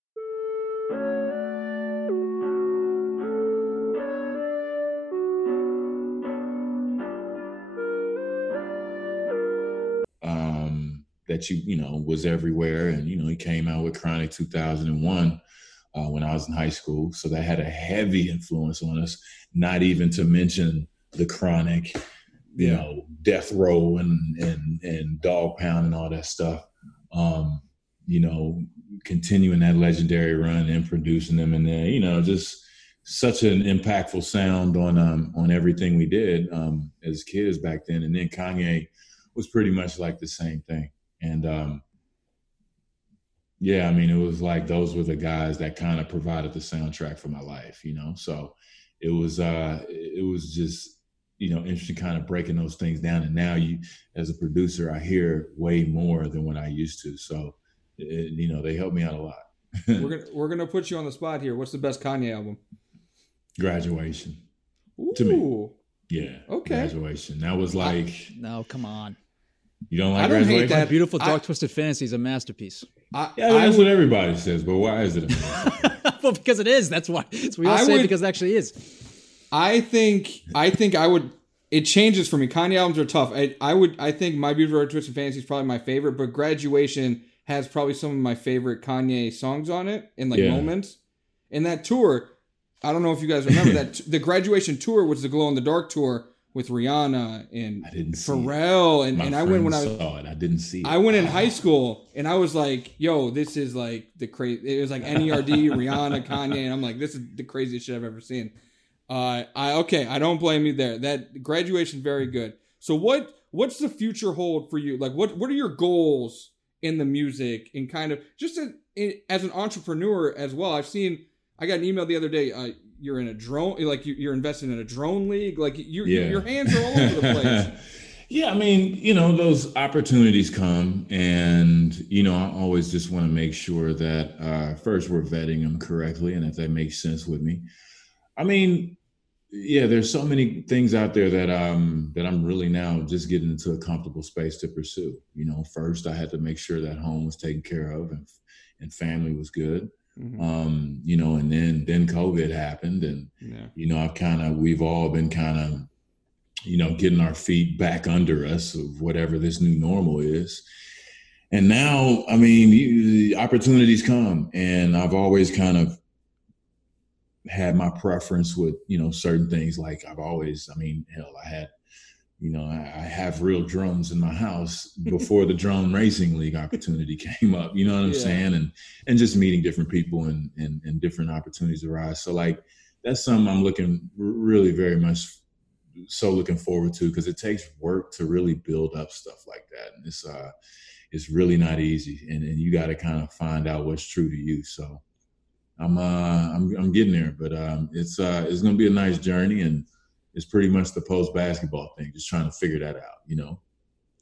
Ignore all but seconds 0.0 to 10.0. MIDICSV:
0, 0, Header, 1, 3, 480
1, 0, Start_track
1, 0, Key_signature, 2, "major"
1, 0, Tempo, 761421
1, 563, Time_signature, 4, 2, 24, 8
1, 6333, End_track
2, 0, Start_track
2, 0, Title_t, "Soft synth lead"
2, 0, Program_c, 0, 80
2, 101, Note_on_c, 0, 69, 89
2, 580, Note_on_c, 0, 73, 103
2, 590, Note_off_c, 0, 69, 0
2, 820, Note_on_c, 0, 74, 116
2, 830, Note_off_c, 0, 73, 0
2, 1313, Note_on_c, 0, 66, 105
2, 1323, Note_off_c, 0, 74, 0
2, 2032, Note_on_c, 0, 69, 89
2, 2041, Note_off_c, 0, 66, 0
2, 2498, Note_off_c, 0, 69, 0
2, 2513, Note_on_c, 0, 73, 95
2, 2740, Note_on_c, 0, 74, 109
2, 2749, Note_off_c, 0, 73, 0
2, 3212, Note_off_c, 0, 74, 0
2, 3223, Note_on_c, 0, 66, 90
2, 4149, Note_off_c, 0, 66, 0
2, 4895, Note_on_c, 0, 70, 98
2, 5142, Note_on_c, 0, 72, 100
2, 5151, Note_off_c, 0, 70, 0
2, 5386, Note_on_c, 0, 74, 105
2, 5395, Note_off_c, 0, 72, 0
2, 5865, Note_on_c, 0, 70, 107
2, 5874, Note_off_c, 0, 74, 0
2, 6333, Note_off_c, 0, 70, 0
2, 6333, End_track
3, 0, Start_track
3, 0, Title_t, "Clean electric guitar"
3, 0, Program_c, 1, 27
3, 563, Note_on_c, 1, 50, 60
3, 569, Note_on_c, 1, 57, 70
3, 573, Note_on_c, 1, 61, 69
3, 577, Note_on_c, 1, 66, 69
3, 796, Note_off_c, 1, 66, 0
3, 803, Note_off_c, 1, 50, 0
3, 804, Note_on_c, 1, 66, 44
3, 806, Note_off_c, 1, 57, 0
3, 808, Note_off_c, 1, 61, 0
3, 823, Note_on_c, 1, 57, 34
3, 1519, Note_on_c, 1, 50, 53
3, 1522, Note_off_c, 1, 57, 0
3, 1525, Note_on_c, 1, 57, 53
3, 1531, Note_on_c, 1, 61, 54
3, 1536, Note_off_c, 1, 66, 0
3, 1539, Note_on_c, 1, 66, 46
3, 1997, Note_off_c, 1, 50, 0
3, 2000, Note_on_c, 1, 50, 52
3, 2004, Note_off_c, 1, 57, 0
3, 2007, Note_on_c, 1, 57, 49
3, 2013, Note_off_c, 1, 61, 0
3, 2015, Note_off_c, 1, 66, 0
3, 2016, Note_on_c, 1, 61, 49
3, 2018, Note_on_c, 1, 66, 59
3, 2481, Note_off_c, 1, 57, 0
3, 2484, Note_on_c, 1, 59, 60
3, 2485, Note_off_c, 1, 61, 0
3, 2488, Note_on_c, 1, 62, 77
3, 2489, Note_off_c, 1, 66, 0
3, 2492, Note_on_c, 1, 69, 67
3, 2496, Note_on_c, 1, 73, 73
3, 2515, Note_off_c, 1, 50, 0
3, 2722, Note_off_c, 1, 69, 0
3, 2724, Note_off_c, 1, 59, 0
3, 2726, Note_off_c, 1, 62, 0
3, 2729, Note_on_c, 1, 69, 38
3, 2730, Note_off_c, 1, 73, 0
3, 2738, Note_on_c, 1, 62, 35
3, 3440, Note_on_c, 1, 59, 49
3, 3442, Note_off_c, 1, 62, 0
3, 3445, Note_off_c, 1, 69, 0
3, 3445, Note_on_c, 1, 62, 53
3, 3452, Note_on_c, 1, 69, 52
3, 3455, Note_on_c, 1, 73, 47
3, 3916, Note_off_c, 1, 59, 0
3, 3924, Note_on_c, 1, 59, 62
3, 3928, Note_off_c, 1, 62, 0
3, 3928, Note_off_c, 1, 69, 0
3, 3930, Note_off_c, 1, 73, 0
3, 3931, Note_on_c, 1, 62, 55
3, 3937, Note_on_c, 1, 69, 59
3, 3939, Note_on_c, 1, 73, 70
3, 4402, Note_on_c, 1, 46, 70
3, 4404, Note_off_c, 1, 59, 0
3, 4407, Note_on_c, 1, 55, 80
3, 4409, Note_off_c, 1, 62, 0
3, 4410, Note_off_c, 1, 69, 0
3, 4412, Note_off_c, 1, 73, 0
3, 4412, Note_on_c, 1, 62, 85
3, 4414, Note_on_c, 1, 65, 82
3, 4627, Note_off_c, 1, 65, 0
3, 4634, Note_on_c, 1, 65, 44
3, 4637, Note_off_c, 1, 62, 0
3, 4643, Note_off_c, 1, 46, 0
3, 4644, Note_on_c, 1, 62, 46
3, 4646, Note_off_c, 1, 55, 0
3, 4653, Note_on_c, 1, 55, 33
3, 5356, Note_on_c, 1, 46, 44
3, 5360, Note_off_c, 1, 65, 0
3, 5362, Note_off_c, 1, 55, 0
3, 5362, Note_off_c, 1, 62, 0
3, 5364, Note_on_c, 1, 55, 54
3, 5370, Note_on_c, 1, 62, 49
3, 5378, Note_on_c, 1, 65, 55
3, 5832, Note_off_c, 1, 46, 0
3, 5839, Note_on_c, 1, 46, 48
3, 5844, Note_off_c, 1, 62, 0
3, 5846, Note_off_c, 1, 55, 0
3, 5848, Note_on_c, 1, 55, 57
3, 5849, Note_off_c, 1, 65, 0
3, 5852, Note_on_c, 1, 62, 59
3, 5857, Note_on_c, 1, 65, 63
3, 6319, Note_off_c, 1, 46, 0
3, 6327, Note_off_c, 1, 55, 0
3, 6328, Note_off_c, 1, 62, 0
3, 6331, Note_off_c, 1, 65, 0
3, 6333, End_track
0, 0, End_of_file